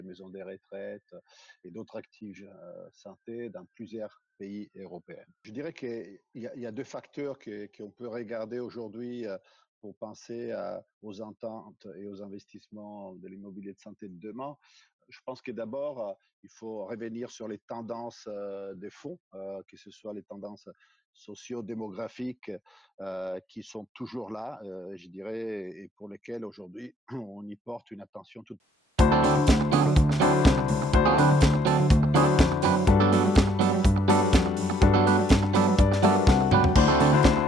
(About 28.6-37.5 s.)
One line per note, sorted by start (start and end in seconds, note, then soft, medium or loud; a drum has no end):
28.99 29.15 D2 loud
28.99 29.60 D3 medium
28.99 29.60 D4 medium
28.99 29.60 E4 medium
28.99 29.60 F#4 medium
28.99 29.60 C5 medium
28.99 muted clean electric guitar stroke soft
28.99 kick loud
28.99 closed hi-hat medium
29.12 29.21 F#3 medium
29.12 29.22 C4 medium
29.12 29.23 D4 medium
29.12 29.23 A4 medium
29.22 29.32 D3 medium
29.22 29.39 F#3 medium
29.22 29.36 C4 medium
29.22 29.35 D4 medium
29.22 29.34 A4 medium
29.22 open hi-hat medium
29.36 29.44 D3 medium
29.36 muted clean electric guitar stroke soft
29.47 29.63 D2 medium
29.47 muted clean electric guitar stroke soft
29.47 kick medium
29.47 snare medium
29.47 closed hi-hat medium
29.61 muted clean electric guitar stroke soft
29.72 29.80 D3 medium
29.72 29.92 F#3 medium
29.72 29.84 C4 medium
29.72 29.84 D4 medium
29.72 29.83 A4 medium
29.72 open hi-hat medium
29.84 29.93 D3 medium
29.84 muted clean electric guitar stroke soft
29.96 30.12 D2 medium
29.96 muted clean electric guitar stroke soft
29.96 kick loud
29.96 closed hi-hat medium
30.09 muted clean electric guitar stroke soft
30.09 snare soft
30.20 30.66 D3 medium
30.20 30.36 D3 medium
30.20 30.40 F#3 medium
30.20 30.33 C4 medium
30.20 30.66 D4 medium
30.20 30.33 D4 medium
30.20 30.66 E4 medium
30.20 30.66 F#4 medium
30.20 30.32 A4 medium
30.20 30.66 C5 medium
30.20 open hi-hat medium
30.33 muted clean electric guitar stroke soft
30.45 30.61 C2 medium
30.45 muted clean electric guitar stroke soft
30.45 kick loud
30.45 snare medium
30.45 closed hi-hat medium
30.58 muted clean electric guitar stroke soft
30.68 30.85 C#2 medium
30.68 open hi-hat medium
30.82 muted clean electric guitar stroke soft
30.93 31.09 D2 medium
30.93 31.54 D3 medium
30.93 31.54 D4 medium
30.93 31.54 E4 medium
30.93 31.54 F#4 medium
30.93 31.54 C5 medium
30.93 muted clean electric guitar stroke soft
30.93 kick medium
30.93 closed hi-hat medium
31.06 31.16 F#3 medium
31.06 31.17 C4 medium
31.06 31.17 D4 medium
31.06 31.19 A4 medium
31.17 31.26 D3 loud
31.17 31.33 F#3 medium
31.17 31.31 C4 medium
31.17 31.31 D4 medium
31.17 31.31 B4 medium
31.17 open hi-hat medium
31.31 31.38 D3 medium
31.31 muted clean electric guitar stroke soft
31.41 31.58 D2 medium
31.41 muted clean electric guitar stroke soft
31.41 kick medium
31.41 snare medium
31.41 closed hi-hat medium
31.54 muted clean electric guitar stroke soft
31.65 31.75 D3 medium
31.65 31.85 F#3 medium
31.65 31.78 C4 medium
31.65 31.78 D4 medium
31.65 31.77 A4 medium
31.65 open hi-hat soft
31.78 31.87 D3 medium
31.78 muted clean electric guitar stroke soft
31.90 32.06 D2 loud
31.90 kick loud
31.90 closed hi-hat medium
32.03 muted clean electric guitar stroke soft
32.14 32.60 D3 medium
32.14 32.31 D3 medium
32.14 32.35 F#3 medium
32.14 32.28 C4 medium
32.14 32.60 D4 medium
32.14 32.27 D4 medium
32.14 32.60 E4 medium
32.14 32.60 F#4 medium
32.14 32.26 A4 medium
32.14 32.60 C5 medium
32.14 open hi-hat medium
32.28 muted clean electric guitar stroke soft
32.38 32.55 F2 medium
32.38 muted clean electric guitar stroke soft
32.38 kick loud
32.38 snare loud
32.38 closed hi-hat medium
32.52 muted clean electric guitar stroke medium
32.62 32.79 F#2 medium
32.62 32.83 F#3 medium
32.62 32.76 C4 medium
32.62 32.76 D4 medium
32.62 32.76 B4 loud
32.62 open hi-hat medium
32.77 muted clean electric guitar stroke soft
32.87 33.03 G2 loud
32.87 33.48 G3 medium
32.87 33.48 D4 medium
32.87 33.48 F#4 medium
32.87 33.49 A4 medium
32.87 33.49 B4 medium
32.87 muted clean electric guitar stroke soft
32.87 kick medium
32.87 closed hi-hat medium
33.00 33.11 F#3 medium
33.00 33.11 B3 medium
33.00 33.12 D4 medium
33.00 33.12 A4 medium
33.12 33.28 F#3 medium
33.12 33.20 G3 loud
33.12 33.25 B3 medium
33.12 33.24 D4 medium
33.12 33.23 A4 medium
33.12 open hi-hat medium
33.24 33.33 G3 medium
33.24 muted clean electric guitar stroke soft
33.35 33.52 G2 medium
33.35 muted clean electric guitar stroke soft
33.35 kick loud
33.35 snare loud
33.35 closed hi-hat medium
33.47 muted clean electric guitar stroke soft
33.59 33.80 F#3 medium
33.59 33.69 G3 medium
33.59 33.72 B3 medium
33.59 33.72 D4 medium
33.59 33.71 A4 medium
33.59 open hi-hat medium
33.72 33.81 G3 medium
33.72 muted clean electric guitar stroke soft
33.84 34.00 G2 loud
33.84 muted clean electric guitar stroke soft
33.84 kick medium
33.84 closed hi-hat medium
33.96 muted clean electric guitar stroke soft
34.08 34.28 F#3 medium
34.08 34.54 G3 medium
34.08 34.33 G3 loud
34.08 34.22 B3 medium
34.08 34.54 D4 medium
34.08 34.21 D4 medium
34.08 34.54 F#4 medium
34.08 34.54 A4 medium
34.08 34.21 A4 medium
34.08 34.54 B4 medium
34.08 open hi-hat medium
34.22 muted clean electric guitar stroke soft
34.33 34.49 F2 medium
34.33 muted clean electric guitar stroke soft
34.33 kick loud
34.33 snare medium
34.33 closed hi-hat medium
34.46 muted clean electric guitar stroke soft
34.57 34.73 F#2 medium
34.57 open hi-hat medium
34.70 muted clean electric guitar stroke soft
34.81 34.97 G2 loud
34.81 35.42 G3 medium
34.81 35.42 D4 medium
34.81 35.42 F#4 medium
34.81 35.42 A4 medium
34.81 35.43 B4 medium
34.81 muted clean electric guitar stroke soft
34.81 kick loud
34.81 closed hi-hat medium
34.94 35.04 F#3 medium
34.94 35.05 B3 medium
34.94 35.05 D4 medium
34.94 35.07 A4 medium
35.05 35.22 F#3 medium
35.05 35.15 G3 medium
35.05 35.18 B3 medium
35.05 35.18 D4 medium
35.05 35.18 B4 medium
35.05 open hi-hat medium
35.18 35.26 G3 medium
35.18 muted clean electric guitar stroke soft
35.29 35.46 G2 medium
35.29 muted clean electric guitar stroke soft
35.29 kick medium
35.29 snare loud
35.29 closed hi-hat medium
35.43 muted clean electric guitar stroke soft
35.54 35.74 F#3 medium
35.54 35.63 G3 medium
35.54 35.68 B3 medium
35.54 35.67 D4 medium
35.54 35.66 A4 medium
35.54 35.77 B4 medium
35.54 open hi-hat medium
35.67 35.75 G3 medium
35.67 muted clean electric guitar stroke soft
35.79 35.94 G2 loud
35.79 36.01 D5 medium
35.79 muted clean electric guitar stroke soft
35.79 kick loud
35.79 closed hi-hat medium
35.92 muted clean electric guitar stroke soft
35.92 snare soft
36.03 36.22 F#3 medium
36.03 36.48 G3 medium
36.03 36.19 G3 loud
36.03 36.17 B3 medium
36.03 36.48 D4 medium
36.03 36.16 D4 loud
36.03 36.48 F#4 medium
36.03 36.48 A4 medium
36.03 36.15 A4 medium
36.03 36.10 A#4 medium
36.03 36.26 E5 medium
36.03 open hi-hat medium
36.10 36.51 B4 medium
36.17 muted clean electric guitar stroke soft
36.27 36.43 C2 loud
36.27 36.50 F#5 medium
36.27 muted clean electric guitar stroke soft
36.27 kick loud
36.27 snare medium
36.41 muted clean electric guitar stroke soft
36.51 36.68 C#2 medium
36.51 36.71 F#3 medium
36.51 36.65 B3 medium
36.51 36.64 D4 medium
36.51 36.64 B4 medium
36.51 36.74 G5 medium
36.51 mid tom medium
36.64 muted clean electric guitar stroke soft
36.64 floor tom medium
36.75 36.84 D2 loud
36.75 36.98 D3 medium
36.75 36.98 D4 medium
36.75 36.98 E4 medium
36.75 36.99 F#4 medium
36.75 36.99 C5 medium
36.75 muted clean electric guitar stroke soft
36.75 kick loud
36.75 crash medium
36.88 36.96 D2 medium
36.88 36.98 A3 medium
36.88 36.99 C4 medium
36.88 37.00 F#4 medium
36.88 37.00 A4 medium
36.99 37.16 D3 loud
36.99 37.16 A3 medium
36.99 37.13 C4 medium
36.99 37.12 F#4 medium
36.99 37.11 A4 medium
36.99 open hi-hat medium
37.13 37.20 D3 medium
37.13 37.20 D4 medium
37.13 37.20 E4 medium
37.13 37.20 F#4 medium
37.13 37.20 C5 medium
37.13 muted clean electric guitar stroke soft
37.23 37.40 D2 medium
37.23 37.47 D3 medium
37.23 37.47 D4 medium
37.23 37.47 E4 medium
37.23 37.47 F#4 medium
37.23 37.47 C5 medium
37.23 muted clean electric guitar stroke soft
37.23 kick loud
37.23 snare loud
37.23 closed hi-hat medium
37.37 muted clean electric guitar stroke soft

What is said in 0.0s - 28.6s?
maisons de retraite et d'autres actifs santé dans plusieurs pays européens. Je dirais qu'il y, a deux facteurs qu'on peut regarder aujourd'hui euh, pour penser aux ententes et aux investissements de l'immobilier de santé de demain. Je pense que d'abord, il faut revenir sur les tendances des fonds, que ce soit les tendances socio-démographiques euh, qui sont toujours là, euh, je dirais, et pour lesquels aujourd'hui on y porte une attention toute